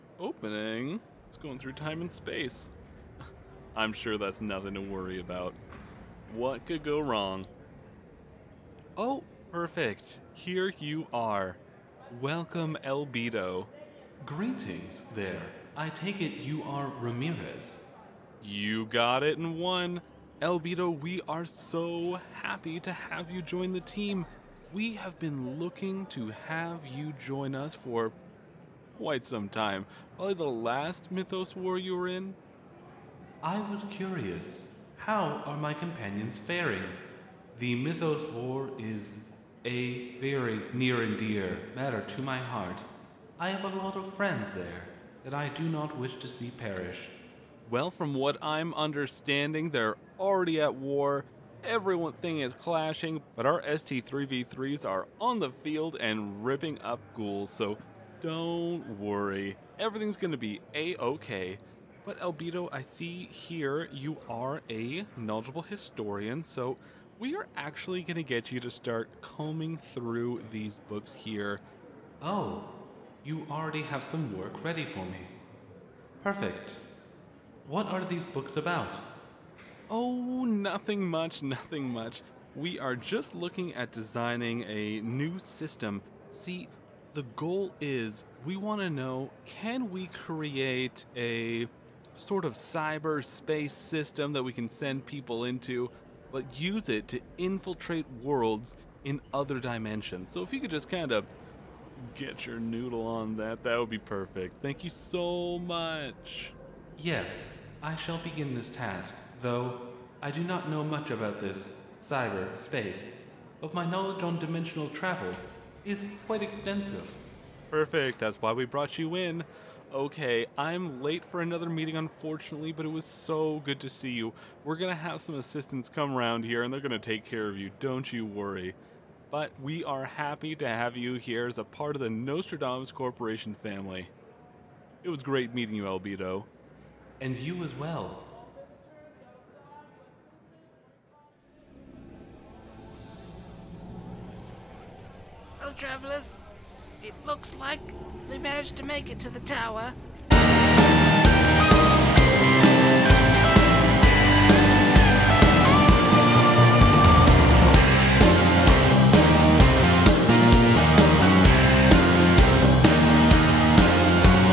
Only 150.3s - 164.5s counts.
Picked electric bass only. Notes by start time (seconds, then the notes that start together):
150.32 D#2
151.25 D#2
151.72 C2
152.18 C2
152.40 C3
153.10 A1
153.56 A1
154.03 G1
154.96 G1
155.42 E1
155.88 A#1
156.12 A#2
156.81 G1
157.28 A#1
157.74 C2
158.21 F2
158.68 C2
158.91 C2
159.14 D#2
159.60 C2
159.82 F2
160.29 A#2
160.76 D#2
161.22 F#2
161.45 C2
161.92 F2
162.38 C2
162.61 C2
162.85 D#2
163.32 D#2
163.78 F2
164.25 F#2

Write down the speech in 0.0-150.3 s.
opening. It's going through time and space. I'm sure that's nothing to worry about. What could go wrong? Oh, perfect. Here you are. Welcome, Elbedo. Greetings there. I take it you are Ramirez. You got it in one. Elbedo, we are so happy to have you join the team. We have been looking to have you join us for quite some time. Probably the last Mythos War you were in. I was curious. How are my companions faring? The Mythos War is a very near and dear matter to my heart. I have a lot of friends there that I do not wish to see perish. Well, from what I'm understanding, they're already at war. Everything is clashing, but our ST3v3s are on the field and ripping up ghouls, so don't worry. Everything's gonna be a okay. But Albedo, I see here you are a knowledgeable historian, so we are actually gonna get you to start combing through these books here. Oh, you already have some work ready for me. Perfect. What are these books about? Oh, nothing much, nothing much. We are just looking at designing a new system. See, the goal is we want to know can we create a sort of cyberspace system that we can send people into, but use it to infiltrate worlds in other dimensions? So if you could just kind of Get your noodle on that. That would be perfect. Thank you so much. Yes, I shall begin this task, though I do not know much about this cyber space, but my knowledge on dimensional travel is quite extensive. Perfect. That's why we brought you in. Okay, I'm late for another meeting, unfortunately, but it was so good to see you. We're gonna have some assistants come around here and they're gonna take care of you. Don't you worry. But we are happy to have you here as a part of the Nostradamus Corporation family. It was great meeting you, Albedo. And you as well. Well, travelers, it looks like we managed to make it to the tower.